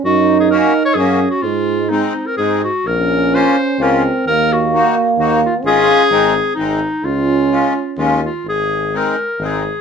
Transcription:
X:1
M:3/4
L:1/16
Q:1/4=128
K:Abmix
V:1 name="Clarinet"
G3 A B3 d A3 G | F4 E3 B A2 G2 | B4 c4 B4 | B2 G6 z2 F2 |
A8 E4 | F8 z2 F2 | A4 B4 A4 |]
V:2 name="Accordion"
z4 [B,DG]2 z2 [B,DG]2 z2 | z4 [A,CE]2 z2 [A,CE]2 z2 | z4 [B,DF]2 z2 [B,DF]2 z2 | z4 [B,EG]2 z2 [B,EG]2 z2 |
[A,DF]4 [A,CE]2 z2 [A,CE]2 z2 | z4 [A,DF]2 z2 [A,DF]2 z2 | z4 [A,CE]2 z2 [A,CE]2 z2 |]
V:3 name="Euphonium"
E8 D4 | A,4 C6 z2 | D8 C4 | B,12 |
D4 C6 z2 | D8- D2 z2 | z12 |]
V:4 name="Tuba" clef=bass
G,,8 G,,4 | A,,8 A,,4 | B,,,8 D,,4 | E,,8 E,,4 |
A,,,4 A,,,4 A,,,4 | D,,8 E,,4 | A,,,8 A,,,4 |]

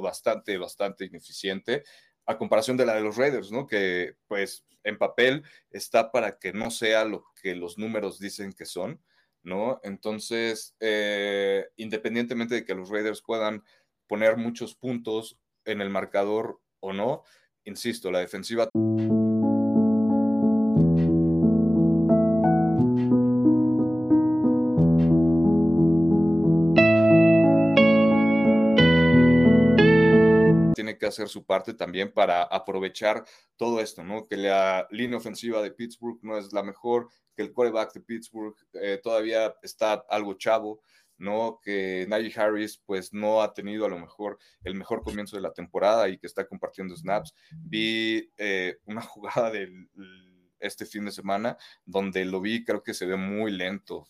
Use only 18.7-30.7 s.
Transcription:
X:1
M:6/8
L:1/8
Q:3/8=60
K:A
V:1 name="Lead electric guitar"
z6 | z6 | z6 | z6 |
e3 c3 | B3 A2 z |]
V:2 name="Grand piano"
A,, A, C A, C A, | E,, E, A, E, [A,e] [E,f] | B,, B, ^D B, D B, | E,, E, G, E, G, E, |
A,, E, C A, C A, | E,, B,, A, E, A, E, |]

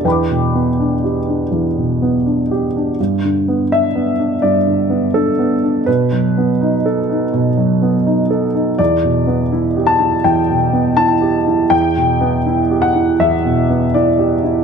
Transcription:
X:1
M:4/4
L:1/8
Q:1/4=82
K:Em
V:1 name="Upright piano"
[Bgbd']8 | z2 e2 d2 A2 | B8 | d3 a g2 a2 |
g3 f e2 d2 |]
V:2 name="Upright piano"
(3[E,,D] B,, B, (3D G D (3E,, B,, B, (3D G D | (3G,, D, B, (3D B, D (3G,, D, B, (3D B, D | (3B,, F, B, (3^D A D (3B,, F, B, (3D A D | (3E,, B,, B, (3E G E (3E,, B,, B, (3E G E |
(3E,, B,, B, (3E G E (3E,, B,, B, (3E G E |]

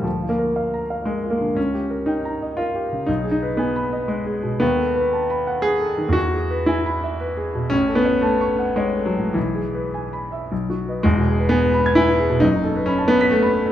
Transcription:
X:1
M:3/4
L:1/16
Q:1/4=118
K:Ablyd
V:1 name="Grand piano"
(3D,,2 F2 B2 (3f2 b2 f2 (3B2 F2 D,2 | (3_D,,2 G2 B2 (3g2 b2 e2 (3B2 G2 _D,2 | (3_C,,2 A2 _c2 (3a2 _c'2 e2 (3c2 A2 _C,2 | [K:E] (3D,,2 A2 B2 (3a2 b2 f2 (3B2 A2 D,2 |
(3E,,2 G2 B2 (3g2 b2 e2 (3B2 G2 B,,2 | (3A,,,2 A2 c2 (3a2 c'2 f2 (3c2 A2 A,,2 | (3B,,,2 G2 B2 (3g2 b2 e2 (3B,,,2 F2 [Bd]2 | [E,,,E,,] B,, G B g B b g' g B G B,, |
[F,,,F,,] F, A B b a b b' a b B A |]
V:2 name="Grand piano"
F,2 B,4 z2 A,2 B,2 | _D4 E4 F4 | E2 E2 _C4 A,2 z2 | [K:E] B,8 G4 |
F4 E6 z2 | C2 B,2 A,4 G,2 F,2 | E,8 z4 | G,4 B,4 E4 |
D4 C2 B,2 A,4 |]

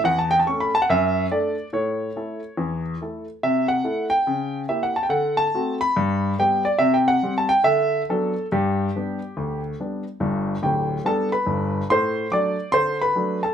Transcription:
X:1
M:4/4
L:1/16
Q:"Swing" 1/4=142
K:Amix
V:1 name="Grand piano"
f a g a c' b a f e4 d4 | c12 z4 | [K:G] e2 f4 g6 e f a g | f2 a4 b6 g2 d2 |
e g f3 a g2 e4 A4 | G12 z4 | z4 [Gg]4 [Aa]2 [Bb]6 | [cc']4 [dd']4 [cc']2 [Bb]4 [Aa]2 |]
V:2 name="Grand piano"
E,,4 [A,CA]4 F,,4 [A,DA]4 | A,,4 [A,EA]4 E,,4 [A,EA]4 | [K:G] C,4 [A,EA]4 ^C,4 [^A,EG]4 | D,4 [A,CF]4 G,,4 [G,B,G]4 |
C,4 [G,CG]4 D,4 [F,B,D]4 | G,,4 [G,B,D]4 D,,4 [G,B,D]4 | [G,,,G,,]4 [D,,,D,,]4 [G,B,D]4 [G,,,G,,]4 | A,,4 [F,A,D]4 D,4 [F,A,D]4 |]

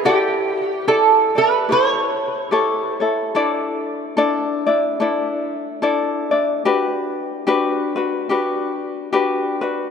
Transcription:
X:1
M:4/4
L:1/8
Q:"Swing" 1/4=73
K:D
V:1 name="Resonator guitar played with a steel bar"
G2 A B c2 z2 | z8 | z8 |]
V:2 name="Ukulele"
[EGAd]2 [EGAd] [EAd] [EGAc]2 [EGAc] [EAc] | [DEAd]2 [DEAd] [DEd] [DEAd]2 [DEAd] [DEd] | [DFGB]2 [DFGB] [DFB] [DFGB]2 [DFGB] [DFB] |]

